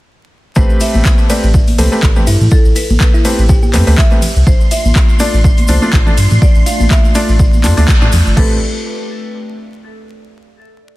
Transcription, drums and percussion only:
0.56 kick, shaker
0.70 shaker
0.80 open hi-hat, ride, high bongo, shaker
0.94 high conga, shaker
1.05 kick, clap, shaker
1.18 shaker
1.30 open hi-hat, ride, shaker
1.43 high bongo, shaker
1.54 kick, shaker
1.67 open hi-hat, high conga, shaker
1.78 open hi-hat, ride, high bongo, low conga, shaker
1.92 shaker
2.02 kick, clap, shaker
2.16 low conga, shaker
2.27 open hi-hat, ride, shaker
2.41 low conga, shaker
2.51 kick, shaker
2.65 shaker
2.75 open hi-hat, ride, high bongo, shaker
2.90 high conga, shaker
3.00 kick, clap, shaker
3.14 shaker
3.25 open hi-hat, ride, shaker
3.38 high bongo, shaker
3.49 kick, shaker
3.63 high conga, shaker
3.74 clap, open hi-hat, ride, high bongo, low conga, shaker
3.87 open hi-hat, shaker
3.98 kick, clap, shaker
4.11 high bongo, shaker
4.22 open hi-hat, ride, low conga, shaker
4.36 shaker
4.47 kick, shaker
4.61 shaker
4.71 open hi-hat, ride, high bongo, shaker
4.85 high conga, shaker
4.95 kick, clap, shaker
5.09 shaker
5.19 open hi-hat, ride, shaker
5.34 high bongo, shaker
5.44 kick, shaker
5.57 open hi-hat, high conga, shaker
5.68 open hi-hat, ride, high bongo, low conga, shaker
5.82 shaker
5.92 kick, clap, shaker
6.07 low conga, shaker
6.18 open hi-hat, ride, shaker
6.30 low conga, shaker
6.42 kick, shaker
6.55 shaker
6.66 open hi-hat, ride, high bongo, shaker
6.80 high conga, shaker
6.91 kick, clap, shaker
7.05 shaker
7.15 open hi-hat, ride, shaker
7.28 high bongo, shaker
7.39 kick, shaker
7.53 high conga, shaker
7.63 clap, open hi-hat, ride, high bongo, low conga, shaker
7.77 open hi-hat, shaker
7.88 kick, clap, shaker
8.02 high bongo, shaker
8.12 open hi-hat, ride, low conga, shaker
8.26 shaker
8.37 kick, crash

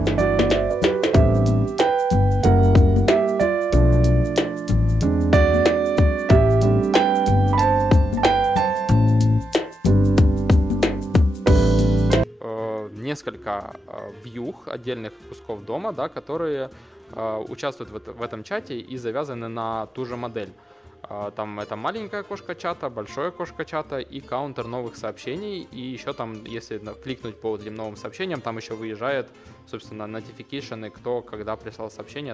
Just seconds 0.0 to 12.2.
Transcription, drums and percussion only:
0.05 snare, shaker
0.18 low conga, shaker
0.39 snare, high conga, shaker
0.50 snare, closed hi-hat, shaker
0.70 shaker
0.82 snare, low conga, shaker
1.03 snare, shaker
1.14 kick, closed hi-hat, shaker
1.35 shaker
1.46 closed hi-hat, high conga, shaker
1.67 shaker
1.78 snare, closed hi-hat, shaker
1.99 shaker
2.10 closed hi-hat, high conga, low conga, shaker
2.31 shaker
2.44 closed hi-hat, shaker
2.63 shaker
2.75 kick, low conga, shaker
2.96 high conga, shaker
3.08 snare, closed hi-hat, shaker
3.28 shaker
3.40 low conga, shaker
3.61 shaker
3.73 closed hi-hat, shaker
3.92 shaker
4.04 closed hi-hat, high conga, shaker
4.25 shaker
4.36 snare, closed hi-hat, shaker
4.57 shaker
4.68 closed hi-hat, high conga, low conga, shaker
4.89 shaker
5.01 closed hi-hat, shaker
5.20 shaker
5.33 kick, low conga, shaker
5.54 high conga, shaker
5.65 snare, closed hi-hat, shaker
5.85 shaker
5.97 kick, low conga, shaker
6.19 shaker
6.30 kick, closed hi-hat, shaker
6.50 shaker
6.62 closed hi-hat, high conga, shaker
6.63 shaker
6.83 shaker
6.94 snare, closed hi-hat, shaker
7.15 shaker
7.26 closed hi-hat, high conga, low conga, shaker
7.47 shaker
7.59 closed hi-hat, shaker
7.79 shaker
7.91 kick, low conga, shaker
8.13 high conga, shaker
8.24 snare, closed hi-hat, shaker
8.44 shaker
8.56 low conga, shaker
8.76 shaker
8.89 closed hi-hat, shaker
9.08 shaker
9.20 closed hi-hat, high conga, shaker
9.40 shaker
9.52 snare, closed hi-hat, shaker
9.72 shaker
9.85 closed hi-hat, high conga, low conga, shaker
10.05 shaker
10.17 kick, closed hi-hat, shaker
10.37 shaker
10.50 kick, low conga, shaker
10.70 high conga, shaker
10.82 snare, closed hi-hat, shaker
11.02 shaker
11.14 kick, low conga, shaker
11.35 shaker
11.47 kick, closed hi-hat, crash, shaker
11.66 shaker
11.79 closed hi-hat, high conga, shaker
11.98 shaker
12.11 snare, closed hi-hat, shaker

